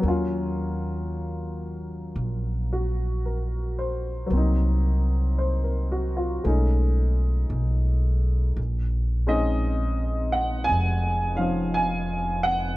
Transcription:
0.00 2.13 D#2 medium
0.00 4.25 F#3 medium
0.00 4.29 A#3 soft
0.05 4.32 C#4 soft
0.05 4.33 F4 medium
2.16 4.26 A#1 medium
2.73 3.48 F#4 soft
3.26 4.10 A#4 soft
3.79 4.54 C5 soft
4.26 6.40 C2 medium
4.26 6.42 F#3 soft
4.31 6.44 A#3 soft
4.31 6.45 C4 soft
4.37 6.46 D#4 medium
5.38 5.87 C5 soft
5.64 6.09 A#4 soft
5.92 6.25 F#4 soft
6.17 6.54 F4 soft
6.43 7.47 B1 medium
6.43 8.57 G#3 soft
6.43 8.57 A3 soft
6.43 8.58 C#4 soft
6.43 8.58 D#4 medium
7.50 8.53 B1 medium
8.57 10.64 A#1 medium
9.27 12.76 G#3 soft
9.27 12.76 C4 soft
9.27 11.34 C#4 soft
9.27 11.36 D#4 medium
9.27 10.30 D#5 medium
10.32 10.66 F#5 medium
10.64 11.32 G#5 medium
10.69 12.76 F1 medium
11.35 12.76 F3 soft
11.35 12.76 C#4 soft
11.35 12.76 D#4 soft
11.35 11.75 F5 medium
11.74 12.40 G#5 medium
12.43 12.76 F#5 medium

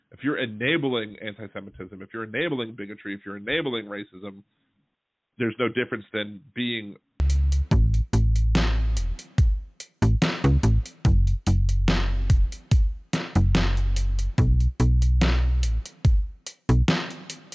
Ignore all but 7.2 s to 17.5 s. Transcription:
7.20 7.61 C#2 medium
7.30 closed hi-hat medium
7.52 closed hi-hat medium
7.71 8.00 A1 loud
7.71 kick loud
7.71 closed hi-hat medium
7.94 closed hi-hat soft
8.13 8.98 A1 medium
8.13 closed hi-hat medium
8.36 closed hi-hat soft
8.55 snare loud
8.55 closed hi-hat medium
8.96 9.12 E1 medium
8.96 closed hi-hat medium
9.19 closed hi-hat medium
9.38 kick loud
9.38 closed hi-hat medium
9.80 closed hi-hat medium
10.02 10.15 A1 medium
10.02 closed hi-hat medium
10.22 snare loud
10.22 closed hi-hat medium
10.44 10.57 C#2 loud
10.44 closed hi-hat soft
10.63 10.78 A1 medium
10.63 closed hi-hat medium
10.86 closed hi-hat soft
11.05 11.34 F#1 loud
11.05 kick loud
11.05 closed hi-hat medium
11.27 closed hi-hat soft
11.47 12.31 F#1 medium
11.47 closed hi-hat medium
11.69 closed hi-hat soft
11.88 snare loud
11.88 closed hi-hat medium
12.30 12.45 E1 medium
12.30 kick loud
12.30 closed hi-hat medium
12.52 closed hi-hat medium
12.71 kick loud
12.71 closed hi-hat medium
13.13 snare medium
13.13 closed hi-hat medium
13.35 14.28 F#1 medium
13.35 closed hi-hat soft
13.55 snare loud
13.55 closed hi-hat medium
13.77 closed hi-hat soft
13.96 closed hi-hat medium
14.19 closed hi-hat soft
14.38 14.67 B1 loud
14.38 kick loud
14.38 closed hi-hat medium
14.60 closed hi-hat soft
14.80 15.65 B1 medium
14.80 closed hi-hat medium
15.02 closed hi-hat soft
15.21 snare loud
15.21 closed hi-hat medium
15.63 15.78 A1 medium
15.63 closed hi-hat medium
15.86 closed hi-hat medium
16.05 kick loud
16.05 closed hi-hat medium
16.47 closed hi-hat medium
16.69 16.82 B1 medium
16.69 closed hi-hat soft
16.88 snare loud
16.88 closed hi-hat medium
17.10 closed hi-hat soft
17.30 closed hi-hat medium

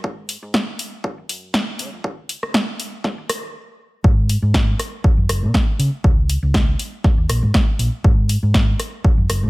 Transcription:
0.04 0.35 G#2 loud
0.04 kick loud
0.29 open hi-hat loud
0.42 0.73 G#2 loud
0.54 kick loud
0.54 snare loud
0.79 open hi-hat medium
1.04 kick loud
1.18 1.25 F#2 medium
1.29 1.60 F#2 loud
1.29 open hi-hat loud
1.54 kick loud
1.54 snare loud
1.68 1.81 F#1 loud
1.79 1.88 C#3 medium
1.79 open hi-hat medium
1.93 2.00 F2 loud
2.04 kick loud
2.29 open hi-hat loud
2.43 2.73 C#2 loud
2.43 cross-stick medium
2.54 kick loud
2.54 snare loud
2.80 open hi-hat medium
3.04 kick loud
3.04 snare soft
3.18 3.25 D#2 medium
3.29 3.54 D#2 medium
3.29 cross-stick medium
3.29 open hi-hat loud
4.04 4.35 G#2 loud
4.04 kick loud
4.29 open hi-hat loud
4.42 4.73 G#2 loud
4.54 kick loud
4.54 snare loud
4.79 cross-stick medium
4.79 open hi-hat medium
5.04 muted fingered electric bass stroke soft
5.04 kick loud
5.17 5.25 F#2 medium
5.29 5.44 F#1 loud
5.29 cross-stick medium
5.29 open hi-hat loud
5.43 5.50 A#2 medium
5.54 kick loud
5.54 snare loud
5.79 5.88 C#3 medium
5.79 open hi-hat medium
6.04 6.35 C#2 loud
6.04 kick loud
6.29 open hi-hat loud
6.43 6.73 C#2 loud
6.54 kick loud
6.54 snare loud
6.79 open hi-hat loud
7.04 kick loud
7.04 snare soft
7.18 7.25 D#2 medium
7.29 7.44 A#1 loud
7.29 cross-stick medium
7.29 open hi-hat loud
7.42 7.50 G#2 medium
7.54 kick loud
7.54 snare loud
7.79 7.88 A#1 medium
7.79 open hi-hat loud
8.04 8.35 G#2 loud
8.04 kick loud
8.29 open hi-hat loud
8.43 8.73 G#2 loud
8.54 kick loud
8.54 snare loud
8.80 cross-stick medium
8.80 open hi-hat loud
9.04 muted fingered electric bass stroke soft
9.04 kick loud
9.18 9.25 F#2 medium
9.29 9.44 F#1 loud
9.29 cross-stick medium
9.29 open hi-hat loud
9.43 9.49 A#2 medium

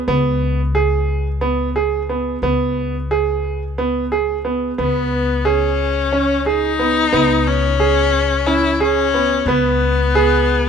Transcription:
0.08 2.39 C#2 medium
0.08 0.59 B3 medium
0.75 1.26 G#4 medium
1.41 1.67 B3 medium
1.76 2.02 G#4 medium
2.09 2.35 B3 medium
2.42 4.73 C#2 medium
2.42 2.94 B3 medium
3.11 3.62 G#4 medium
3.78 4.04 B3 medium
4.12 4.37 G#4 medium
4.45 4.70 B3 medium
4.78 7.09 C#2 medium
4.78 5.30 B3 medium
4.78 5.46 B3 medium
5.45 6.47 C#4 loud
5.45 5.96 G#4 medium
6.12 6.38 C#4 medium
6.46 7.49 D#4 loud
6.46 6.72 G#4 medium
6.79 7.05 B3 medium
7.13 9.43 C#2 medium
7.13 7.64 B3 loud
7.47 8.47 C#4 loud
7.80 8.31 G#4 medium
8.46 8.72 C#4 medium
8.46 8.82 E4 loud
8.80 9.48 C#4 loud
8.80 9.06 G#4 medium
9.14 9.40 B3 medium
9.46 10.69 C#2 medium
9.46 10.69 B3 loud
9.46 9.99 B3 loud
10.15 10.66 G#4 medium

